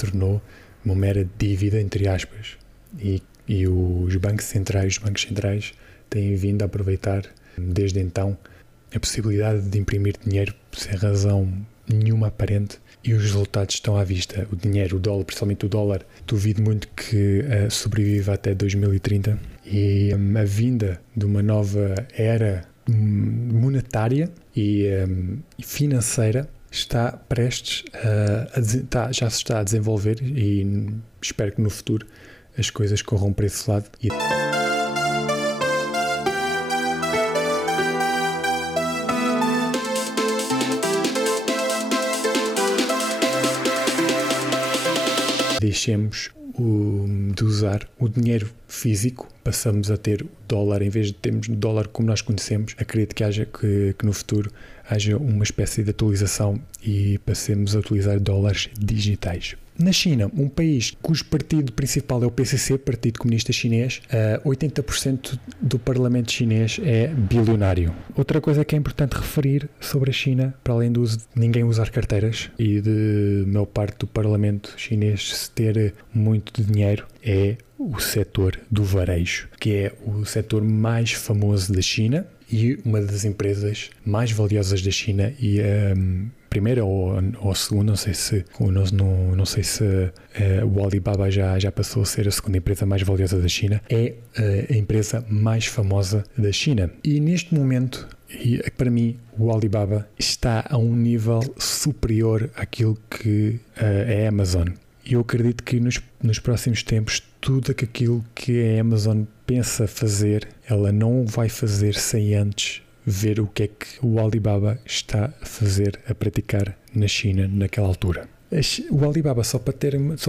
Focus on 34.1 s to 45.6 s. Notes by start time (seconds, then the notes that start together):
Already playing: D2 D3 A3 F4 A4 B4
34.20 A5
34.31 C5
34.52 F5
34.96 F5
35.28 D5
35.61 C5
35.94 F5
36.26 E2 E3 B3 G4 B4 G5
36.70 G5
37.02 E5
37.13 A4
37.35 D5
37.67 G5
37.78 G4
38.00 G5
38.43 G5
38.76 E5
38.87 swell
39.09 B3 E5
39.41 A5
39.74 A3 C4 E4 A4 C5, snare, closed hi-hat, riser
39.85 A1, closed hi-hat
39.96 A1, open hi-hat
40.07 A1, closed hi-hat
40.17 A4 C5, snare, closed hi-hat
40.28 A1, closed hi-hat
40.39 A1, open hi-hat
40.50 A1 C4 A4, closed hi-hat
40.61 snare, closed hi-hat
40.72 A2, closed hi-hat
40.82 A1 E4 G4, open hi-hat
40.93 A1, closed hi-hat
41.04 snare, closed hi-hat
41.15 A1 A4 C5, closed hi-hat
41.26 G1, open hi-hat
41.37 A1, closed hi-hat
41.48 C5 E5, snare, closed hi-hat
41.59 A1, closed hi-hat
41.70 A1, open hi-hat
41.81 A1, closed hi-hat
41.91 C5 E5, snare, closed hi-hat
42.02 A1, closed hi-hat
42.13 A1, open hi-hat
42.24 A1 A4 C5, closed hi-hat
42.35 snare, closed hi-hat
42.46 A2, closed hi-hat
42.56 A1 G4 B4, open hi-hat
42.67 A1, closed hi-hat
42.78 snare, closed hi-hat
42.89 A1 C5 E5, closed hi-hat
43.00 G1, open hi-hat
43.11 A1, closed hi-hat
43.22 C3 D4 G4 C5 E5, snare, closed hi-hat
43.33 C2, closed hi-hat
43.43 C2, snare, open hi-hat
43.54 C2, closed hi-hat
43.65 C5 E5, snare, closed hi-hat
43.76 C2, closed hi-hat
43.87 C2, snare, open hi-hat
43.98 C2 E4 C5, closed hi-hat
44.09 C5 E5, snare, closed hi-hat
44.19 G1, closed hi-hat
44.30 C2, snare, open hi-hat
44.41 C2, closed hi-hat
44.52 C5 E5, snare, closed hi-hat
44.63 C2, closed hi-hat
44.74 snare, open hi-hat
44.85 C2 E4 C5, closed hi-hat
44.96 C5 E5, snare, closed hi-hat
45.06 C2, snare, closed hi-hat
45.17 C2, snare, open hi-hat
45.28 C2, snare, closed hi-hat
45.39 C5 E5, snare, closed hi-hat
45.50 C2, snare, closed hi-hat